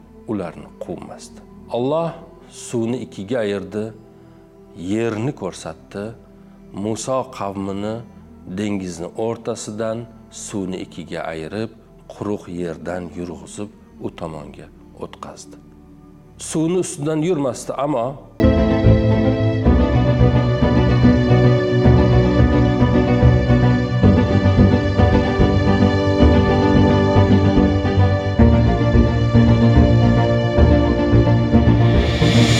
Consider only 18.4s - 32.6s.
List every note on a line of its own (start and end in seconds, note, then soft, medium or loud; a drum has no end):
18.40 18.52 A2 medium
18.40 18.49 A2 medium
18.40 19.63 E3 medium
18.40 19.63 A3 medium
18.40 19.64 A3 medium
18.40 18.52 A3 medium
18.40 19.63 C4 medium
18.40 18.48 C4 medium
18.40 19.63 E4 medium
18.40 19.63 E5 medium
18.40 taiko medium
18.44 18.50 C4 medium
18.57 18.63 A1 soft
18.57 18.65 A2 medium
18.57 18.63 A2 soft
18.57 18.65 C4 medium
18.57 18.63 C4 soft
18.57 18.63 E4 soft
18.70 18.76 A2 soft
18.70 18.79 A2 medium
18.70 18.75 C4 soft
18.70 18.76 A4 soft
18.70 18.79 A4 medium
18.84 18.89 A1 medium
18.84 18.90 A1 medium
18.84 18.90 A2 medium
18.84 18.93 A2 medium
18.84 18.93 A3 medium
18.84 18.90 C4 medium
18.84 taiko medium
18.98 19.07 A2 medium
19.11 19.17 A1 soft
19.11 19.18 A1 soft
19.11 19.17 A2 soft
19.11 19.20 A2 medium
19.11 19.17 C4 soft
19.11 19.17 A4 soft
19.11 19.20 A4 medium
19.24 19.31 A2 medium
19.24 19.34 A2 medium
19.24 19.34 A3 medium
19.24 19.30 C4 medium
19.24 19.31 C4 medium
19.40 19.48 A2 medium
19.53 19.62 A2 medium
19.65 19.72 B1 medium
19.65 19.71 B2 medium
19.65 23.86 B2 medium
19.65 19.75 B2 medium
19.65 24.03 F#3 medium
19.65 23.86 F#3 medium
19.65 19.71 B3 medium
19.65 19.74 B3 medium
19.65 19.72 B3 medium
19.65 23.86 B3 medium
19.65 24.03 B3 medium
19.65 23.86 D4 medium
19.65 24.03 F#4 medium
19.65 23.99 D5 medium
19.65 24.03 D5 medium
19.65 taiko medium
19.79 19.85 B2 soft
19.79 19.89 B2 medium
19.79 19.85 B3 soft
19.79 19.88 D4 medium
19.79 19.86 D4 soft
19.92 19.99 B1 medium
19.92 20.00 B1 soft
19.92 19.99 B2 soft
19.92 20.03 B2 medium
19.92 19.98 B3 soft
19.92 20.00 F#4 soft
19.92 20.02 B4 medium
20.06 20.13 B2 medium
20.06 20.16 B2 medium
20.06 20.13 B3 soft
20.06 20.15 D4 soft
20.06 20.13 D4 soft
20.20 20.26 B1 medium
20.20 20.29 B2 medium
20.20 20.26 B2 medium
20.20 20.28 B3 medium
20.20 20.26 B3 medium
20.20 20.27 B3 medium
20.20 taiko medium
20.34 20.43 B2 medium
20.34 20.40 B2 soft
20.34 20.40 B3 soft
20.34 20.42 D4 medium
20.34 20.40 D4 medium
20.48 20.57 B2 medium
20.61 20.70 B2 medium
20.61 20.68 B2 medium
20.61 20.70 B3 medium
20.61 20.67 B3 medium
20.61 20.68 B3 medium
20.61 taiko medium
20.75 20.81 B1 soft
20.75 20.82 B1 soft
20.75 20.84 B2 medium
20.75 20.81 B2 medium
20.75 20.81 B3 medium
20.75 20.83 D4 medium
20.75 20.81 D4 medium
20.88 20.95 B2 medium
20.88 20.98 B2 medium
20.88 20.95 B3 soft
20.88 20.94 F#4 soft
20.88 20.97 B4 medium
21.02 21.08 B1 medium
21.02 21.09 B1 medium
21.02 21.11 B2 medium
21.02 21.09 B2 medium
21.02 21.11 B3 medium
21.02 21.08 B3 medium
21.02 21.09 B3 medium
21.02 taiko medium
21.17 21.25 B2 medium
21.29 21.35 B1 medium
21.29 21.36 B1 soft
21.29 21.35 B2 soft
21.29 21.39 B2 medium
21.29 21.36 B3 medium
21.29 21.35 F#4 soft
21.29 21.39 B4 medium
21.43 21.50 B2 medium
21.43 21.53 B2 medium
21.43 21.49 B3 medium
21.43 21.52 B3 medium
21.43 21.50 B3 medium
21.58 21.66 B2 medium
21.72 21.80 B2 medium
21.84 21.91 B1 medium
21.84 21.90 B2 medium
21.84 21.93 B2 medium
21.84 21.90 B3 medium
21.84 21.93 B3 medium
21.84 21.90 B3 medium
21.84 taiko medium
21.98 22.04 B2 soft
21.98 22.07 B2 medium
21.98 22.04 B3 soft
21.98 22.03 D4 soft
21.98 22.07 D4 medium
22.11 22.18 B1 soft
22.11 22.17 B2 soft
22.11 22.21 B2 medium
22.11 22.17 B3 soft
22.11 22.17 F#4 soft
22.11 22.21 B4 medium
22.25 22.31 B2 medium
22.25 22.35 B2 medium
22.25 22.31 B3 medium
22.25 22.30 D4 soft
22.25 22.34 D4 medium
22.38 22.45 B1 medium
22.38 22.48 B2 medium
22.38 22.45 B2 medium
22.38 22.44 B3 medium
22.38 22.48 B3 medium
22.38 22.45 B3 medium
22.38 taiko medium
22.52 22.62 B2 medium
22.52 22.59 B2 medium
22.52 22.58 B3 soft
22.52 22.59 D4 medium
22.52 22.61 D4 medium
22.67 22.75 B2 medium
22.80 22.89 B2 medium
22.80 22.86 B2 medium
22.80 22.85 B3 medium
22.80 22.88 B3 medium
22.80 22.86 B3 medium
22.80 taiko medium
22.94 22.99 B1 soft
22.94 23.00 B1 medium
22.94 23.00 B2 soft
22.94 23.03 B2 medium
22.94 22.99 B3 medium
22.94 22.99 D4 medium
22.94 23.03 D4 medium
23.07 23.13 B2 medium
23.07 23.17 B2 medium
23.07 23.14 B3 soft
23.07 23.12 F#4 soft
23.07 23.16 B4 medium
23.20 23.27 B1 medium
23.20 23.27 B2 medium
23.20 23.30 B2 medium
23.20 23.26 B3 medium
23.20 23.29 B3 medium
23.20 23.27 B3 medium
23.20 taiko medium
23.37 23.44 B2 medium
23.48 23.54 B1 medium
23.48 23.54 B2 medium
23.48 23.58 B2 medium
23.48 23.55 B3 medium
23.48 23.54 F#4 medium
23.48 23.57 B4 medium
23.62 23.68 B2 medium
23.62 23.71 B2 medium
23.62 23.68 B3 medium
23.62 23.70 B3 medium
23.62 23.69 B3 medium
23.77 23.85 B2 medium
23.91 23.99 B2 medium
24.03 24.08 G1 medium
24.03 24.09 G1 medium
24.03 24.08 G2 medium
24.03 24.12 G2 medium
24.03 28.36 D3 medium
24.03 24.12 G3 medium
24.03 28.36 G3 medium
24.03 28.40 G3 medium
24.03 24.09 B3 medium
24.03 28.36 B3 medium
24.03 24.09 B3 medium
24.03 28.36 D4 medium
24.03 28.38 D4 medium
24.03 28.35 D5 medium
24.03 28.36 D5 medium
24.03 taiko medium
24.16 24.22 G2 medium
24.16 24.25 G2 medium
24.16 24.25 B3 medium
24.16 24.22 B3 medium
24.16 24.22 D4 medium
24.30 24.35 G1 medium
24.30 24.36 G1 medium
24.30 24.36 G2 soft
24.30 24.39 G2 medium
24.30 24.36 B3 medium
24.30 24.36 G4 soft
24.30 24.39 G4 medium
24.43 24.49 G2 medium
24.43 24.53 G2 medium
24.43 24.49 B3 medium
24.43 24.53 B3 soft
24.43 24.50 D4 medium
24.57 24.63 G1 medium
24.57 24.63 G2 medium
24.57 24.67 G2 medium
24.57 24.66 G3 medium
24.57 24.63 B3 medium
24.57 24.64 B3 medium
24.57 taiko medium
24.71 24.77 G2 medium
24.71 24.80 G2 medium
24.71 24.76 B3 soft
24.71 24.80 B3 medium
24.71 24.77 D4 medium
24.85 24.93 G2 medium
24.98 25.07 G2 medium
24.98 25.04 G2 medium
24.98 25.07 G3 medium
24.98 25.04 B3 medium
24.98 taiko medium
25.11 25.17 G1 soft
25.11 25.18 G1 medium
25.11 25.20 G2 medium
25.11 25.18 G2 medium
25.11 25.20 B3 medium
25.11 25.18 B3 medium
25.11 25.18 D4 medium
25.25 25.33 G2 medium
25.25 25.31 G2 medium
25.25 25.32 B3 medium
25.25 25.31 G4 soft
25.25 25.34 G4 medium
25.39 25.45 G1 medium
25.39 25.47 G2 medium
25.39 25.45 G2 medium
25.39 25.48 G3 medium
25.39 25.45 B3 medium
25.39 taiko medium
25.53 25.61 G2 medium
25.66 25.72 G1 medium
25.66 25.74 G2 medium
25.66 25.72 G2 medium
25.66 25.72 B3 medium
25.66 25.72 G4 medium
25.66 25.75 G4 medium
25.79 25.88 G2 medium
25.79 25.86 G2 medium
25.79 25.89 G3 medium
25.79 25.86 B3 medium
25.93 26.01 G2 medium
26.07 26.15 G2 medium
26.20 26.26 G1 medium
26.20 26.27 G1 medium
26.20 26.29 G2 medium
26.20 26.27 G2 medium
26.20 26.30 G3 medium
26.20 26.26 B3 medium
26.20 taiko medium
26.34 26.43 G2 medium
26.34 26.40 G2 medium
26.34 26.40 B3 medium
26.34 26.43 B3 medium
26.34 26.40 D4 medium
26.48 26.54 G1 medium
26.48 26.54 G2 soft
26.48 26.57 G2 medium
26.48 26.55 B3 medium
26.48 26.57 G4 medium
26.48 26.55 G4 medium
26.61 26.70 G2 medium
26.61 26.68 G2 medium
26.61 26.67 B3 medium
26.61 26.71 B3 medium
26.61 26.68 D4 soft
26.75 26.81 G1 medium
26.75 26.84 G2 medium
26.75 26.81 G2 medium
26.75 26.84 G3 medium
26.75 26.81 B3 medium
26.75 26.82 B3 medium
26.75 taiko medium
26.89 26.97 G2 medium
26.89 26.95 G2 medium
26.89 26.94 B3 medium
26.89 26.98 B3 medium
26.89 26.95 D4 soft
27.02 27.11 G2 medium
27.16 27.24 G2 medium
27.16 27.22 G2 medium
27.16 27.25 G3 medium
27.16 27.22 B3 medium
27.16 taiko medium
27.29 27.35 G1 medium
27.29 27.36 G1 soft
27.29 27.38 G2 medium
27.29 27.36 G2 medium
27.29 27.36 B3 soft
27.29 27.39 B3 medium
27.29 27.36 D4 medium
27.43 27.51 G2 medium
27.43 27.50 G2 medium
27.43 27.49 B3 medium
27.43 27.52 G4 medium
27.43 27.50 G4 medium
27.56 27.62 G1 medium
27.56 27.63 G1 medium
27.56 27.65 G2 medium
27.56 27.63 G2 medium
27.56 27.66 G3 medium
27.56 27.62 B3 medium
27.56 27.63 B3 medium
27.56 taiko medium
27.70 27.79 G2 medium
27.84 27.90 G1 soft
27.84 27.90 G1 medium
27.84 27.92 G2 medium
27.84 27.90 G2 medium
27.84 27.89 B3 medium
27.84 27.93 G4 medium
27.84 27.91 G4 medium
27.97 28.06 G2 medium
27.97 28.03 G2 medium
27.97 28.07 G3 medium
27.97 28.03 B3 medium
27.97 28.05 B3 medium
28.12 28.20 G2 medium
28.26 28.34 G2 medium
28.38 28.45 A#1 medium
28.38 32.44 A#2 medium
28.38 28.47 A#2 medium
28.38 28.45 A#2 medium
28.38 32.44 F3 medium
28.38 32.59 F3 medium
28.38 28.44 A#3 medium
28.38 28.47 A#3 medium
28.38 32.59 A#3 medium
28.38 28.45 A#3 medium
28.38 32.45 A#3 medium
28.38 32.44 D4 medium
28.38 32.59 D4 medium
28.38 32.59 D5 medium
28.38 32.52 D5 medium
28.38 taiko medium
28.52 28.58 A#2 medium
28.52 28.61 A#2 medium
28.52 28.58 A#3 soft
28.52 28.61 D4 medium
28.52 28.58 D4 soft
28.65 28.72 A#1 medium
28.65 28.72 A#2 soft
28.65 28.75 A#2 medium
28.65 28.71 A#3 soft
28.65 28.72 F4 medium
28.65 28.75 A#4 medium
28.79 28.85 A#2 medium
28.79 28.89 A#2 medium
28.79 28.85 A#3 medium
28.79 28.85 D4 soft
28.79 28.89 D4 medium
28.92 28.99 A#1 medium
28.92 29.00 A#1 medium
28.92 28.99 A#2 medium
28.92 29.02 A#2 medium
28.92 28.98 A#3 medium
28.92 28.99 A#3 medium
28.92 29.02 A#3 medium
28.92 taiko medium
29.06 29.16 A#2 medium
29.06 29.13 A#2 soft
29.06 29.11 A#3 soft
29.06 29.12 D4 soft
29.06 29.16 D4 medium
29.21 29.29 A#2 medium
29.34 29.42 A#2 medium
29.34 29.40 A#2 medium
29.34 29.39 A#3 medium
29.34 29.43 A#3 medium
29.34 29.40 A#3 medium
29.34 taiko medium
29.47 29.54 A#1 soft
29.47 29.56 A#2 medium
29.47 29.54 A#2 soft
29.47 29.53 A#3 soft
29.47 29.56 D4 medium
29.47 29.54 D4 soft
29.61 29.68 A#2 soft
29.61 29.71 A#2 medium
29.61 29.67 A#3 soft
29.61 29.68 F4 soft
29.61 29.70 A#4 medium
29.75 29.81 A#1 medium
29.75 29.81 A#2 medium
29.75 29.84 A#2 medium
29.75 29.80 A#3 medium
29.75 29.84 A#3 medium
29.75 taiko medium
29.90 29.98 A#2 medium
30.02 30.09 A#1 soft
30.02 30.11 A#2 medium
30.02 30.09 A#2 soft
30.02 30.08 A#3 medium
30.02 30.07 F4 soft
30.02 30.11 A#4 medium
30.16 30.22 A#2 medium
30.16 30.25 A#2 medium
30.16 30.22 A#3 medium
30.16 30.25 A#3 medium
30.30 30.38 A#2 medium
30.44 30.52 A#2 medium
30.57 30.63 A#1 medium
30.57 30.64 A#1 medium
30.57 30.66 A#2 medium
30.57 30.64 A#2 medium
30.57 30.62 A#3 medium
30.57 30.63 A#3 medium
30.57 30.66 A#3 medium
30.57 taiko medium
30.57 cymbal swell medium
30.71 30.77 A#2 soft
30.71 30.79 A#2 medium
30.71 30.76 A#3 soft
30.71 30.76 D4 soft
30.71 30.80 D4 medium
30.84 30.90 A#1 soft
30.84 30.91 A#1 soft
30.84 30.90 A#2 soft
30.84 30.93 A#2 medium
30.84 30.89 A#3 soft
30.84 30.90 F4 soft
30.84 30.93 A#4 medium
30.97 31.07 A#2 medium
30.97 31.04 A#2 soft
30.97 31.04 A#3 soft
30.97 31.03 D4 soft
30.97 31.07 D4 medium
31.11 31.17 A#1 medium
31.11 31.17 A#2 medium
31.11 31.20 A#2 medium
31.11 31.17 A#3 medium
31.11 31.21 A#3 medium
31.11 31.18 A#3 medium
31.11 taiko medium
31.25 31.34 A#2 medium
31.25 31.31 A#2 soft
31.25 31.31 A#3 soft
31.25 31.31 D4 soft
31.25 31.35 D4 medium
31.39 31.47 A#2 medium
31.51 31.60 A#2 medium
31.51 31.59 A#2 medium
31.51 31.57 A#3 medium
31.51 31.58 A#3 medium
31.51 31.62 A#3 medium
31.51 taiko medium
31.66 31.72 A#1 soft
31.66 31.75 A#2 medium
31.66 31.72 A#2 soft
31.66 31.72 A#3 soft
31.66 31.72 D4 soft
31.66 31.76 D4 medium
31.66 taiko low-mid medium
31.79 31.88 A#2 medium
31.79 31.86 A#2 soft
31.79 31.85 A#3 soft
31.79 31.85 F4 soft
31.79 31.90 A#4 medium
31.93 31.99 A#1 medium
31.93 32.00 A#1 medium
31.93 32.02 A#2 medium
31.93 32.00 A#2 medium
31.93 31.99 A#3 medium
31.93 32.03 A#3 medium
31.93 taiko medium
32.07 32.16 A#2 medium
32.20 32.26 A#1 soft
32.20 32.28 A#1 soft
32.20 32.29 A#2 medium
32.20 32.27 A#2 soft
32.20 32.27 A#3 medium
32.20 32.27 F4 soft
32.20 32.30 A#4 medium
32.20 taiko mid medium
32.34 32.43 A#2 medium
32.34 32.41 A#2 medium
32.34 32.39 A#3 medium
32.34 32.41 A#3 medium
32.34 32.44 A#3 medium
32.34 taiko high medium
32.48 32.56 A#2 medium
32.48 taiko low-mid medium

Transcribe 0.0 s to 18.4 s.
ularni quvmasdi. Alloh suvni ikkiga ayirdi yerni ko'rsatdi. Muso qavmini dengizni o'rtasidan suvni ikkiga ayirib quruq yerdan yurg'izib u tomonga o'tqazdi suvni ustidan yurmasdi ammo